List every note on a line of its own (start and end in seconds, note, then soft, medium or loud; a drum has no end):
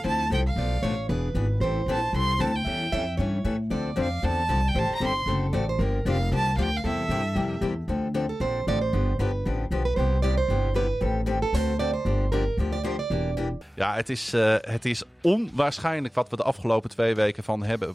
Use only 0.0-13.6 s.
0.00 0.23 F3 medium
0.00 0.58 A4 medium
0.04 0.30 D2 medium
0.04 0.23 C4 medium
0.04 0.23 E4 medium
0.04 0.23 A4 medium
0.04 0.30 A5 loud
0.30 0.55 C2 medium
0.30 0.42 F3 medium
0.30 0.42 C4 medium
0.30 0.42 E4 medium
0.30 0.42 A4 loud
0.30 0.40 G5 medium
0.48 0.96 F5 medium
0.56 0.82 B1 medium
0.56 0.76 B2 medium
0.56 0.76 F3 medium
0.56 0.76 A3 medium
0.56 0.76 D4 medium
0.56 0.76 A4 medium
0.56 0.82 D5 medium
0.82 1.08 A1 medium
0.82 0.94 B2 medium
0.82 0.94 F3 medium
0.82 0.94 A3 medium
0.82 0.94 D4 medium
0.82 0.94 A4 loud
0.82 1.09 C#5 medium
1.09 1.34 E1 medium
1.09 1.28 E3 medium
1.09 1.28 B3 medium
1.09 1.28 D4 medium
1.09 1.28 G#4 medium
1.09 1.61 B4 loud
1.34 1.60 G#1 medium
1.34 1.46 E3 medium
1.34 1.46 B3 medium
1.34 1.46 D4 medium
1.34 1.46 G#4 medium
1.60 1.85 A1 medium
1.60 1.80 E3 medium
1.60 1.80 G3 medium
1.60 1.81 C4 medium
1.60 1.81 E4 medium
1.60 1.81 A4 medium
1.60 2.64 C5 medium
1.86 2.12 A#1 medium
1.86 1.98 E3 medium
1.86 1.99 G3 medium
1.86 1.99 C4 loud
1.86 1.99 E4 loud
1.86 1.99 A4 loud
1.92 2.14 A5 medium
2.13 2.38 C2 medium
2.13 2.32 E3 medium
2.13 2.33 G3 medium
2.13 2.33 C4 medium
2.13 2.33 E4 medium
2.13 2.33 A4 medium
2.17 2.42 C6 loud
2.39 2.65 D2 medium
2.39 2.50 E3 medium
2.39 2.51 G3 medium
2.39 2.51 C4 medium
2.39 2.51 E4 medium
2.39 2.51 A4 medium
2.39 2.57 A5 medium
2.55 3.07 G5 medium
2.65 2.91 E2 medium
2.65 2.84 E3 medium
2.65 2.85 G3 medium
2.65 2.85 C#4 medium
2.65 2.85 E4 medium
2.65 2.85 A4 medium
2.65 2.91 E5 medium
2.92 3.18 F2 medium
2.92 3.03 E3 medium
2.92 3.03 G3 medium
2.92 3.03 C#4 medium
2.92 3.03 E4 medium
2.92 3.03 A4 loud
2.92 3.17 E5 loud
3.17 3.44 G2 medium
3.17 3.37 E3 medium
3.17 3.37 G3 medium
3.17 3.38 C#4 medium
3.17 3.38 E4 medium
3.17 3.37 A4 medium
3.17 3.56 C#5 loud
3.44 3.70 A2 medium
3.44 3.55 E3 medium
3.44 3.55 G3 medium
3.44 3.55 C#4 medium
3.44 3.55 E4 medium
3.44 3.55 A4 medium
3.70 3.96 D2 medium
3.70 3.89 D3 medium
3.70 3.89 F3 medium
3.70 3.89 C4 medium
3.70 3.89 D4 medium
3.70 3.90 A4 medium
3.70 4.75 D5 medium
3.96 4.22 F2 medium
3.96 4.07 D3 medium
3.96 4.07 F3 medium
3.96 4.07 C4 medium
3.96 4.07 D4 medium
3.96 4.07 A4 medium
4.00 4.27 F5 medium
4.22 4.48 E2 medium
4.22 4.41 D3 medium
4.22 4.41 F3 medium
4.22 4.41 C4 medium
4.22 4.42 D4 medium
4.22 4.42 A4 medium
4.22 4.70 A5 loud
4.49 4.74 C2 medium
4.49 4.59 D3 medium
4.49 4.60 F3 medium
4.49 4.59 C4 medium
4.49 4.60 D4 loud
4.49 4.60 A4 medium
4.68 4.80 G5 medium
4.74 4.89 A1 medium
4.74 4.93 D#3 medium
4.74 4.93 G3 medium
4.74 4.93 C4 medium
4.74 4.94 G4 medium
4.74 4.94 A4 medium
4.74 5.24 C5 medium
4.79 4.92 A5 loud
4.91 muted upright bass stroke soft
4.95 5.03 A#5 medium
5.00 5.25 G1 medium
5.00 5.12 D#3 medium
5.00 5.11 G3 loud
5.00 5.11 C4 medium
5.00 5.12 G4 medium
5.00 5.12 A4 loud
5.07 5.29 C6 medium
5.26 5.52 F#1 medium
5.26 5.46 D3 medium
5.26 5.46 A3 medium
5.26 5.46 C4 medium
5.26 5.46 F#4 medium
5.26 5.52 A4 medium
5.26 5.46 A4 medium
5.53 5.78 A1 medium
5.53 5.63 D3 medium
5.53 5.64 A3 medium
5.53 5.64 C4 medium
5.53 5.64 F#4 medium
5.53 5.64 A4 medium
5.53 5.69 D5 medium
5.69 5.80 C5 medium
5.79 6.04 G1 loud
5.79 5.98 D3 medium
5.79 5.98 F3 medium
5.79 5.98 A#3 medium
5.79 5.99 D4 medium
5.79 5.99 G4 medium
5.79 6.84 A#4 medium
6.05 6.31 F1 medium
6.05 6.16 D3 medium
6.05 6.16 F3 loud
6.05 6.17 A#3 loud
6.05 6.16 D4 loud
6.05 6.17 G4 loud
6.10 6.32 F5 medium
6.31 6.57 C2 medium
6.31 6.50 D3 medium
6.31 6.50 F3 medium
6.31 6.50 A#3 medium
6.31 6.51 D4 medium
6.31 6.51 G4 medium
6.31 6.55 A5 loud
6.57 6.83 D2 medium
6.57 6.68 D3 medium
6.57 6.68 F3 loud
6.57 6.69 A#3 medium
6.57 6.68 D4 loud
6.57 6.68 G4 medium
6.57 6.64 F5 medium
6.63 6.78 G5 loud
6.77 6.86 F5 medium
6.84 7.08 E2 medium
6.84 7.03 C3 medium
6.84 7.03 G3 medium
6.84 7.03 A#3 medium
6.84 7.03 E4 medium
6.84 7.03 G4 medium
6.84 7.34 A4 medium
6.84 7.60 E5 medium
7.09 7.35 G2 medium
7.09 7.20 C3 medium
7.09 7.21 G3 medium
7.09 7.21 A#3 loud
7.09 7.21 E4 medium
7.09 7.21 G4 loud
7.35 7.61 F2 medium
7.35 7.54 C3 medium
7.35 7.55 G3 medium
7.35 7.55 A#3 medium
7.35 7.55 E4 medium
7.35 7.74 G4 medium
7.35 7.55 G4 medium
7.61 7.87 E2 medium
7.61 7.72 C3 medium
7.61 7.72 G3 medium
7.61 7.73 A#3 loud
7.61 7.73 E4 medium
7.61 7.73 G4 medium
7.88 8.30 D2 medium
7.88 8.07 D3 medium
7.88 8.07 F3 medium
7.88 8.07 C4 medium
7.88 8.07 D4 medium
7.88 8.07 A4 medium
8.14 8.25 D3 medium
8.14 8.25 F3 medium
8.14 8.25 C4 medium
8.14 8.25 D4 medium
8.14 8.25 A4 loud
8.29 8.40 A4 medium
8.40 8.63 A#1 medium
8.40 8.59 D3 medium
8.40 8.59 F3 medium
8.40 8.59 C4 medium
8.40 8.59 D4 medium
8.40 8.59 A4 medium
8.40 8.65 C5 medium
8.67 8.89 A1 medium
8.67 8.78 D3 medium
8.67 8.78 F3 medium
8.67 8.78 C4 medium
8.67 8.78 D4 loud
8.67 8.78 A4 medium
8.67 8.81 D5 medium
8.81 9.16 C5 medium
8.93 9.14 G1 loud
8.93 9.11 D3 medium
8.93 9.12 F3 medium
8.93 9.11 B3 medium
8.93 9.12 D4 medium
8.93 9.12 G4 medium
9.19 9.41 G1 medium
9.19 9.30 D3 medium
9.19 9.30 F3 medium
9.19 9.30 B3 loud
9.19 9.30 D4 medium
9.19 9.30 G4 loud
9.19 9.44 B4 medium
9.45 9.68 A1 medium
9.45 9.64 D3 medium
9.45 9.64 F3 medium
9.45 9.64 B3 medium
9.45 9.64 D4 medium
9.45 9.64 G4 medium
9.71 9.93 B1 medium
9.71 9.82 D3 medium
9.71 9.82 F3 medium
9.71 9.82 B3 medium
9.71 9.82 D4 medium
9.71 9.82 G4 loud
9.85 9.96 B4 medium
9.96 10.39 C2 medium
9.96 10.16 C3 medium
9.96 10.16 G3 medium
9.96 10.16 B3 medium
9.96 10.16 E4 medium
9.96 10.17 G4 medium
9.96 10.21 C5 medium
10.22 10.34 C3 medium
10.22 10.34 G3 medium
10.22 10.34 B3 medium
10.22 10.34 E4 loud
10.22 10.34 G4 loud
10.22 10.37 D5 medium
10.37 10.73 C5 medium
10.48 10.91 G1 medium
10.48 10.68 C3 medium
10.48 10.68 G3 medium
10.48 10.68 B3 medium
10.48 10.69 E4 medium
10.48 10.69 G4 medium
10.74 10.85 C3 medium
10.74 10.86 G3 medium
10.74 10.86 B3 loud
10.74 10.86 E4 loud
10.74 10.86 G4 loud
10.74 11.00 B4 medium
11.01 11.43 A1 loud
11.01 11.20 D#3 medium
11.01 11.20 G3 medium
11.01 11.20 C4 medium
11.01 11.20 G4 medium
11.01 11.20 A4 medium
11.26 11.37 D#3 medium
11.26 11.38 G3 loud
11.26 11.38 C4 medium
11.26 11.38 G4 loud
11.26 11.38 A4 loud
11.42 11.55 A4 medium
11.53 11.95 D2 medium
11.53 11.72 D3 medium
11.53 11.72 A3 medium
11.53 11.73 C4 medium
11.53 11.73 F#4 medium
11.53 11.73 A4 medium
11.53 11.79 C5 medium
11.79 11.90 D3 medium
11.79 11.90 A3 medium
11.79 11.90 C4 medium
11.79 11.91 F#4 medium
11.79 11.91 A4 medium
11.79 11.93 D5 medium
11.94 12.29 C5 medium
12.05 12.47 G1 medium
12.05 12.24 D3 medium
12.05 12.24 F3 medium
12.05 12.24 A#3 medium
12.05 12.25 D4 medium
12.05 12.25 G4 medium
12.32 12.43 D3 medium
12.32 12.43 F3 medium
12.32 12.43 A#3 medium
12.32 12.43 D4 loud
12.32 12.43 G4 medium
12.32 12.56 A#4 medium
12.57 13.00 D2 medium
12.57 12.77 D3 medium
12.57 12.77 F3 medium
12.57 12.77 A#3 medium
12.57 12.78 D4 medium
12.57 12.78 G4 medium
12.73 12.84 D5 loud
12.83 12.94 D3 medium
12.83 12.95 F3 loud
12.83 12.95 A#3 medium
12.83 12.95 D4 loud
12.83 12.95 G4 loud
12.83 12.99 C5 medium
12.99 13.34 D5 medium
13.10 13.52 E1 medium
13.10 13.29 E3 medium
13.10 13.29 A#3 medium
13.10 13.30 D4 medium
13.10 13.30 G4 medium
13.37 13.47 E3 loud
13.37 13.47 A#3 loud
13.37 13.48 D4 medium
13.37 13.48 G4 loud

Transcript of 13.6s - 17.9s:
Ja, het is, eh, het is onwaarschijnlijk wat we de afgelopen twee weken van hebben